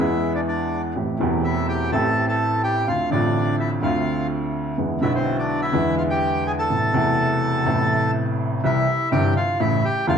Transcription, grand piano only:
0.00 E2 E3 G#3 B3 G#4
0.96 A1 A2 E3 A3 C4 G4
1.19 E1 E2 E3 A3 C4
1.23 G4
1.91 A1 A2 E3 A3 C4
1.95 G4
2.88 D2 D3 A3 C4 F4
3.10 A1 A2 D3 A3 C4
3.14 F4
3.81 D2 D3 A3 C4
3.85 F4
4.78 E2 D3 E3 G#3 B3 E4
5.01 B1 B2 D3 G#3 B3
5.05 E4
5.72 E2 D3 E3 G#3 B3 E4
6.70 A1 A2 C3 A3 B3 E4
6.92 E1 E2 C3 A3 B3
6.96 E4
7.64 A1 A2 C3 A3 B3
7.68 E4
8.63 C2 C3 E3 G3 E4
9.12 G1 G2 C3 E3 G3 E4
9.59 A1 A2 C#3 E3 A3 E4
10.07 E1 E2 C#3 E3 A3 E4

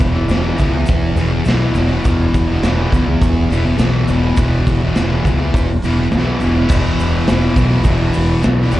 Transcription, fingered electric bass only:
0.00 E1
0.27 E1
0.60 C#2
0.89 E1
1.15 E1
1.44 B1
1.74 E1
2.06 E1
2.34 E1
2.62 E1
2.92 C#2
3.21 E1
3.51 E1
3.79 B1
4.08 E1
4.37 E1
4.66 E1
4.97 E1
5.25 C#2
5.53 E1
5.84 E1
6.14 B1
6.42 E1
6.69 E1
7.00 E1
7.29 E1
7.56 B1
7.84 E1
8.16 E1
8.44 B1
8.72 F1

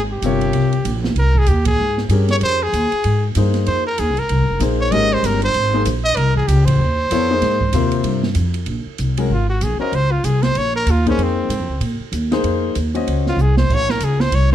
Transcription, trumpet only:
0.12 G4
1.19 A#4
1.38 G#4
1.48 G4
1.67 G#4
2.31 C#5
2.43 C5
2.63 G#4
3.67 C5
3.87 A#4
4.00 G#4
4.19 A#4
4.81 C#5
4.92 D#5
5.13 C5
5.26 A#4
5.44 C5
6.04 D#5
6.17 A#4
6.37 G#4
6.48 G4
6.65 C5
9.33 F4
9.50 F#4
9.63 G#4
9.81 A#4
9.95 C5
10.12 F4
10.25 G#4
10.43 C5
10.58 C#5
10.76 A#4
10.91 F4
11.10 C#4
11.23 C4
13.28 F4
13.42 G#4
13.58 C5
13.75 C#5
13.91 A#4
14.04 G#4
14.21 C5
14.35 C#5

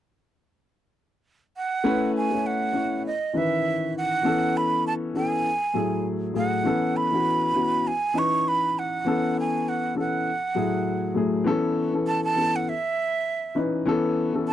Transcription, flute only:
1.57 F#5
2.17 G#5
2.46 F#5
3.06 D#5
3.38 E5
3.98 F#5
4.57 B5
4.87 A5
5.17 G#5
6.37 F#5
6.97 B5
7.87 G#5
8.18 C#6
8.48 B5
8.79 F#5
9.40 G#5
9.69 F#5
9.99 F#5
12.07 A5
12.24 A5
12.56 F#5
12.69 E5
14.48 A5

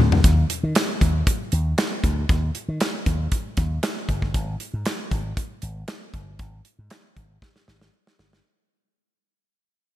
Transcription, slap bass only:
0.00 D2
0.24 D#2
0.63 D#3
1.01 D#2
1.53 D#2
2.04 D2
2.29 D#2
2.68 D#3
3.06 D#2
3.58 D#2
4.09 G1
4.35 G#1
4.74 G#2
5.11 G#1
5.63 G#1
6.14 G1
6.39 G#1
6.79 G#2
7.17 G#1
7.68 G#1
8.19 G1

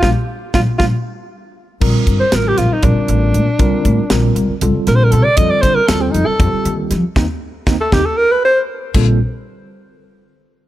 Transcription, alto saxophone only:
0.04 F4
0.55 F4
0.78 F4
2.20 C5
2.35 A#4
2.48 G4
2.58 F4
2.73 D#4
2.84 D4
4.88 A#4
4.95 C5
5.04 A#4
5.12 A4
5.24 D5
5.37 D#5
5.50 D5
5.61 C5
5.75 A#4
5.88 A4
6.01 C4
6.11 D#4
6.26 A4
7.81 A4
7.93 G4
8.05 A4
8.17 A#4
8.32 B4
8.45 C5

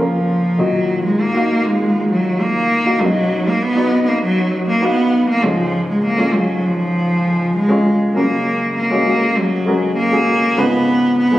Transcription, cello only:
0.00 F3
0.60 F#3
1.05 G#3
1.21 A#3
1.66 G#3
2.12 F#3
2.41 A#3
3.02 F#3
3.48 A#3
3.63 B3
4.04 B3
4.08 A#3
4.23 F#3
4.69 A#3
4.84 B3
5.30 A#3
5.45 F3
5.90 G#3
6.05 A#3
6.35 F#3
6.66 F3
7.56 G#3
8.17 A#3
8.78 A#3
9.38 F#3
9.98 A#3
10.58 B3
11.18 B3

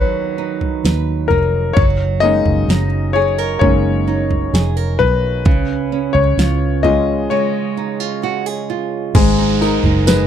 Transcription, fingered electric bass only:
Already playing: D#2
0.85 D#2
1.30 F1
1.76 F#1
2.46 F#1
2.68 F#1
3.61 F#1
4.53 F1
5.00 B1
5.46 C#2
6.15 C#2
6.37 C#2
9.15 G#1
9.83 F#1

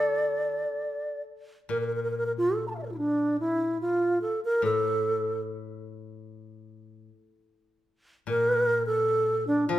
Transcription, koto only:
Already playing: D3 A3 D4 E4 A4
1.69 A#2
4.62 A2
8.27 A#2
9.69 F3

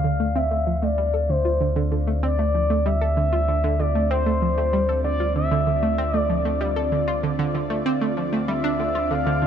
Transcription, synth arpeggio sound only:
0.04 D3
0.20 A3
0.36 C4
0.51 A3
0.67 F3
0.82 A3
0.98 G3
1.14 A4
1.29 D3
1.45 F4
1.61 D3
1.76 D3
1.92 D3
2.07 A3
2.23 C4
2.39 A3
2.55 F3
2.70 A3
2.86 G3
3.01 A4
3.17 D3
3.33 F4
3.48 D3
3.64 D3
3.80 D3
3.95 A3
4.11 C4
4.26 A3
4.42 F3
4.58 A3
4.73 G3
4.89 A4
5.04 D3
5.20 F4
5.36 D3
5.51 D3
5.67 D3
5.83 A3
5.98 C4
6.14 A3
6.30 F3
6.45 A3
6.61 G3
6.76 A4
6.92 D3
7.08 F4
7.23 D3
7.39 D3
7.55 D3
7.70 A3
7.86 C4
8.01 A3
8.17 F3
8.33 A3
8.48 G3
8.64 D4
8.79 D3
8.95 F4
9.11 D3
9.26 D3
9.42 D3

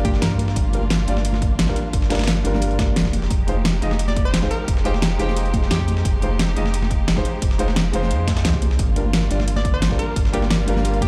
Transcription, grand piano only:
Already playing: G3 D4 F4 A#4
0.73 G3 D4 F4 A#4
1.07 G3 D4 F4 D5
1.67 G3 D4 F4 A#4
2.10 G3 D4 F4 A#4
2.43 G3 D4 F4 A#4
3.47 G#3 D#4 F4 C5
3.81 G#3 D#4 F4 D#5
4.41 G#3 D#4 F4 C5
4.84 G#3 D#4 F4 C5
5.18 G#3 D#4 F4 C5
6.21 G#3 D#4 F4 C5
6.56 G#3 D#4 F4 D#5
7.16 G#3 D#4 F4 C5
7.58 G#3 D#4 F4 C5
7.92 G#3 D#4 F4 C5
8.96 G3 D4 F4 A#4
9.30 G3 D4 F4 D5
9.90 G3 D4 F4 A#4
10.32 G3 D4 F4 A#4
10.66 G3 D4 F4 A#4

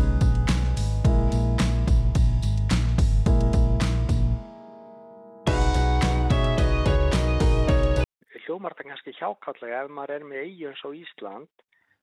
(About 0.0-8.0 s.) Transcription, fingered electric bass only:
Already playing: B1
0.21 A#1
0.49 B1
0.77 G#1
1.05 A#1
1.33 A#1
1.61 A#1
1.87 A#1
2.15 A#1
2.43 G#1
2.71 A#1
2.98 G#1
3.26 A#1
3.54 A#1
3.81 A#1
4.09 A#1
5.47 B1
5.75 B1
6.03 B1
6.31 B2
6.58 B1
6.86 C#2
7.13 B1
7.41 A#1
7.69 B1
7.96 B1

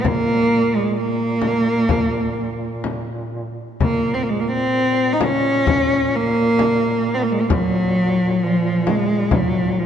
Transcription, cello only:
0.01 C4
0.07 A#3
0.75 G#3
0.97 A#3
3.82 A#3
4.14 C4
4.23 A#3
4.29 G#3
4.40 A#3
4.52 C4
5.13 D#4
5.23 C#4
6.15 A#3
7.14 C4
7.23 A#3
7.32 G#3
7.41 A#3
7.52 F#3
8.43 F3
8.88 G#3
9.34 F#3
9.79 F3

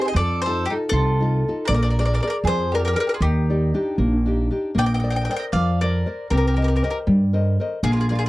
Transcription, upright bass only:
0.15 F2
0.92 C2
1.69 A#1
2.44 F2
3.21 D#2
3.98 A#1
4.75 A#1
5.53 F2
6.31 C2
7.07 G2
7.83 A#1

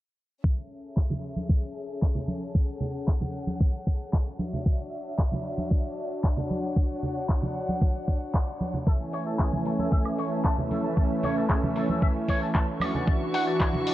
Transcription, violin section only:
0.44 C#4 G#4 A4 E5
2.55 F#5
4.39 D4 F#4 C#5 E5
6.50 F#5
8.87 A3 C#5 E5
12.81 F#4 E5 C#6

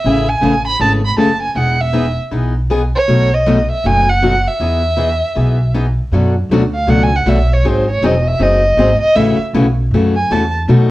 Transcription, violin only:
Already playing: E5
0.28 G#5
0.67 B5
0.81 A5
1.05 B5
1.19 A5
1.42 G#5
1.58 F#5
1.81 E5
2.96 C#5
3.34 D#5
3.72 E5
3.86 G#5
4.09 F#5
4.48 E5
6.75 F5
6.90 F#5
7.03 G#5
7.16 F#5
7.29 E5
7.53 C#5
7.68 C5
7.91 C#5
8.06 D#5
8.28 E5
8.43 D#5
9.02 D#5
9.16 E5
10.16 G#5
10.32 A5

